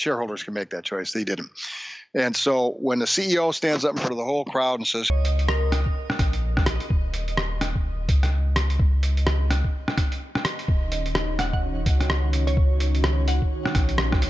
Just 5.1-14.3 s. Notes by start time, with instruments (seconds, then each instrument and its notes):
Already playing: sub bass C#2, synth pluck C#5, synth texture D#5
5.25 closed hi-hat
5.39 closed hi-hat
5.48 synth pluck A#4, cross-stick
5.72 cross-stick, closed hi-hat
5.86 kick
6.10 cross-stick
6.19 sub bass A#1, kick, cross-stick, closed hi-hat
6.33 closed hi-hat
6.57 kick, cross-stick
6.66 cross-stick, closed hi-hat
6.80 closed hi-hat
6.90 sub bass D#1, kick
7.14 closed hi-hat
7.28 closed hi-hat
7.37 cross-stick
7.61 cross-stick, closed hi-hat
7.75 kick
8.09 sub bass C#2, kick, closed hi-hat
8.23 cross-stick, closed hi-hat
8.56 cross-stick, closed hi-hat
8.70 closed hi-hat
8.79 kick
9.03 closed hi-hat
9.17 closed hi-hat
9.27 cross-stick
9.51 cross-stick, closed hi-hat
9.65 kick
9.88 cross-stick
9.98 kick, cross-stick, closed hi-hat
10.12 closed hi-hat
10.35 cross-stick
10.45 cross-stick, closed hi-hat
10.59 closed hi-hat
10.68 sub bass D#1, analog synth pad D#3, kick
10.76 analog synth pad D#4
10.81 analog synth pad C#4
10.92 closed hi-hat
11.06 closed hi-hat
11.15 cross-stick
11.32 analog synth pad C#5
11.39 synth pluck F#5, cross-stick, closed hi-hat
11.45 analog synth pad F#4
11.53 synth pluck F#5, kick
11.86 sub bass C#2, kick, closed hi-hat
12.01 cross-stick, closed hi-hat
12.10 cross-stick
12.33 closed hi-hat
12.47 synth pluck C#5, closed hi-hat
12.57 kick
12.80 closed hi-hat
12.95 closed hi-hat
13.04 cross-stick
13.28 synth pluck F#5, closed hi-hat
13.42 kick
13.66 cross-stick
13.75 sub bass A#1, kick, cross-stick, closed hi-hat
13.89 closed hi-hat
13.98 cross-stick
14.12 kick, cross-stick
14.22 closed hi-hat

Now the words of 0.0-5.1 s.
Shareholders can make that choice. They didn't. And so when the CEO stands up in front of the whole crowd and says,